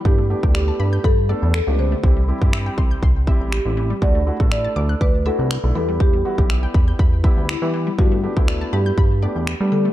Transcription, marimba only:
X:1
M:4/4
L:1/8
Q:1/4=121
K:G
V:1 name="Marimba"
G2 G2 A2 A c- | c4- c z G2 | d2 d2 B A2 A | G6 E2 |
F3 G4 A |]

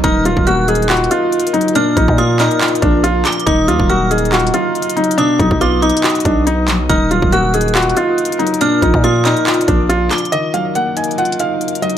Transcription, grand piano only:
X:1
M:4/4
L:1/8
Q:1/4=140
K:Ebm
V:1 name="Grand piano"
E, G, B, E F E2 G, | B,, F, B, =d F =D2 F, | E, G, B, E F E2 G, | =B,, ^F, =B, ^D ^F D2 F, |
E, G, B, E F E2 G, | B,, F, B, =d F =D2 F, | E, G, B, E F E2 G, |]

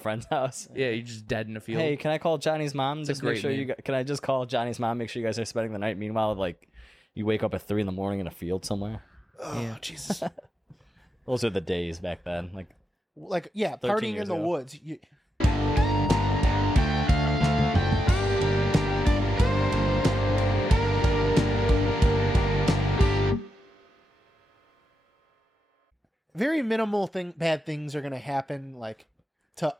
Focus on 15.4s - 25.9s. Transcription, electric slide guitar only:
X:1
M:4/4
L:1/16
Q:1/4=91
K:Gm
V:1 name="Electric slide guitar"
z2 b6 g2 f f3 g2 | G6 d2 c8 | B12 z2 G2 | z16 |]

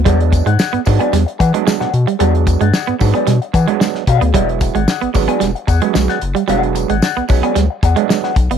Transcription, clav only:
X:1
M:4/4
L:1/16
Q:1/4=112
K:Emix
V:1 name="Clav" clef=bass
[F,G,B,D]3 z3 [F,G,B,D]3 z2 [F,G,B,D]3 z2 | [F,G,B,D]3 z3 [F,G,B,D]3 z2 [F,G,B,D]3 z2 | [F,G,B,E]3 z3 [F,G,B,D]3 z2 [F,G,B,C]3 z2 | [F,=G,^G,B,D]3 z3 [F,G,B,C]3 z2 [F,G,B,D]3 z2 |]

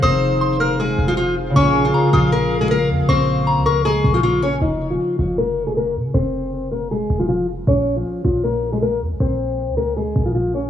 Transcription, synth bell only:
X:1
M:4/4
L:1/8
Q:1/4=157
K:Fm
V:1 name="Synth bell"
e'2 c' f' z4 | d'2 b e'3 z2 | d'2 b d'4- d' | z8 |
z8 | z8 | z8 |]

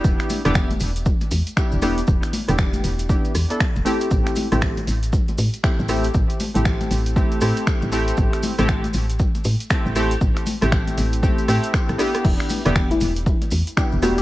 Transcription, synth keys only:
X:1
M:4/4
L:1/16
Q:"Swing 16ths" 1/4=118
K:Ador
V:1 name="Synth keys"
[B,DEG]3 [B,DEG]2 z6 z [B,DEG]2 [B,DEG] z | z3 [B,DEG]4- [B,DEG] [B,DEG]2 z [B,DEA] z2 [A,CEG]2- | [A,CEG]3 [A,CEG]2 z6 z [A,CEG]2 [A,CEG] z | z3 [A,CEG]4- [A,CEG] [A,CEG]2 [A,CEG]4 [A,CEG]2- |
[A,CEG]3 [A,CEG]2 z6 z [A,CEG]2 [A,CEG] z | z3 [A,CEG]4- [A,CEG] [A,CEG]2 [A,CEG]4 [B,DEG]2- | [B,DEG]3 [B,DEG]2 z6 z [B,DEG]2 [B,DEG] z |]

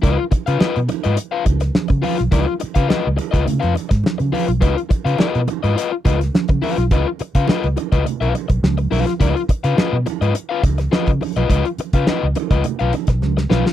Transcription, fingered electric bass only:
X:1
M:4/4
L:1/16
Q:1/4=105
K:Dbmix
V:1 name="Fingered electric bass" clef=bass
D,, z2 D, z C, z A,, z2 D,,2 z D, z C,, | D,, z2 D, z D,, z D,, D, F,, z A,, z D, z C,, | D,, z2 D, z C, z A,, z2 D,,2 z D, z C,, | D,, z2 D, z D,, z D,, z C,, z C,, D,,2 C,, z |
D,, z2 D, z C, z A,, z2 D,,2 z D, z C,, | D,, z2 D, z D,, z D,, z C,, z C,, D,,2 C,, z |]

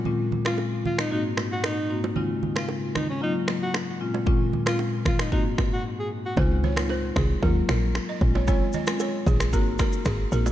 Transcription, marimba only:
X:1
M:4/4
L:1/16
Q:1/4=114
K:Bbm
V:1 name="Marimba"
[B,,A,CDF]3 [B,,A,CDF] z4 [A,,B,CEG]6 [A,,B,CEG]2 | [D,A,CEF]3 [D,A,CE] z4 [G,B,DF]6 [B,,A,CDF]2 | [B,,A,CDF]3 [B,,A,CDF] z4 [A,,B,CEG]4 z4 | [A,CEF]3 [A,CEF] z4 [G,B,DF]6 [A,CDF]2 |
[A,CDF]3 [A,CDF] z4 [B,CEG]6 [B,CEG]2 |]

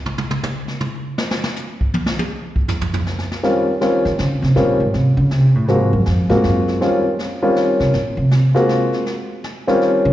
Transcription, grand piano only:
X:1
M:3/4
L:1/8
Q:"Swing" 1/4=160
K:Ebmix
V:1 name="Grand piano"
z6 | z6 | z6 | [E,G,CDF] z [E,G,CDF] z3 |
[E,G,CDF] z4 z | [F,A,B,C_G] z2 [A,B,CFG]3 | [E,G,CDF] z2 [E,G,CDF]3 | z3 [A,B,CF_G]3 |
z3 [E,G,CDF]3 |]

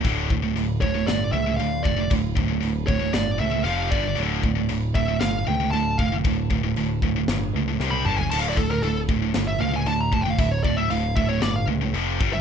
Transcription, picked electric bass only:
X:1
M:4/4
L:1/8
Q:1/4=116
K:Dm
V:1 name="Picked electric bass" clef=bass
D,,, D,,, D,,, D,,, G,,, ^C,, D,, F,,, | D,,, D,,, D,,, D,,, G,,, ^C,, F,,, G,,, | D,,, D,,, D,,, D,,, G,,, ^C,, D,, F,,, | D,,, D,,, D,,, D,,, G,,, ^C,, =C,, G,,, |
D,,, D,,, D,,, D,,, G,,, ^C,, D,, F,,, | D,,, D,,, D,,, D,,, G,,, ^C,, F,,, G,,, |]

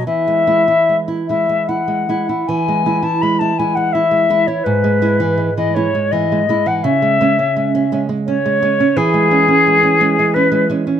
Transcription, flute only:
X:1
M:3/4
L:1/16
Q:1/4=83
K:E
V:1 name="Flute"
e6 e2 f4 | g3 a b a g f e3 c | B4- B d c2 d3 f | e6- e z c4 |
G8 B2 z2 |]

